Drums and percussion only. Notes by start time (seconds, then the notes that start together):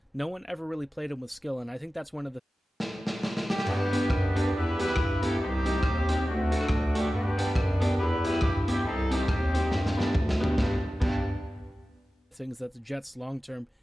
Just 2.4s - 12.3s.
2.80 snare
3.07 snare
3.23 snare
3.37 snare
3.50 snare
3.58 snare
3.66 crash
3.93 closed hi-hat
4.10 kick, cross-stick
4.36 closed hi-hat
4.80 closed hi-hat
4.88 cross-stick
4.96 kick, cross-stick
5.23 closed hi-hat
5.66 closed hi-hat
5.83 kick, cross-stick
6.09 closed hi-hat
6.52 closed hi-hat
6.61 cross-stick
6.69 kick, cross-stick
6.95 closed hi-hat
7.39 closed hi-hat
7.56 kick, cross-stick
7.82 closed hi-hat
8.25 closed hi-hat
8.34 cross-stick
8.41 kick, cross-stick
8.68 closed hi-hat
9.11 closed hi-hat
9.28 kick, cross-stick
9.55 closed hi-hat
9.71 snare
9.86 snare
10.00 snare
10.15 kick, mid tom
10.29 snare
10.44 floor tom
10.58 kick, snare
11.02 kick, crash